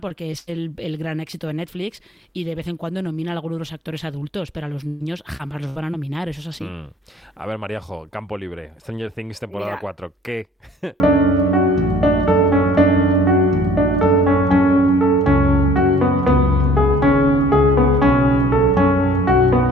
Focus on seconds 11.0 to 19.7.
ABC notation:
X:1
M:7/8
L:1/8
Q:1/4=120
K:F#m
V:1 name="Grand piano"
D2 F2 D A C | D2 F2 D A C | C2 A C2 F B, | B,2 G C2 G B, |
C2 A C2 F B, |]
V:2 name="Fingered electric bass" clef=bass
F,,3 A,,,2 F,,2 | F,,3 A,,,2 F,,2 | F,,3 C,,2 F,,2 | C,,3 G,,,2 C,,2 |
B,,,3 F,,2 B,,,2 |]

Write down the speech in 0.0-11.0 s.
porque es el, el gran éxito de Netflix y de vez en cuando nomina a algunos de los actores adultos, pero a los niños jamás los van a nominar, eso es así. Mm. A ver, Mariajo, campo libre. Stranger Things, temporada Mira. 4. ¿Qué?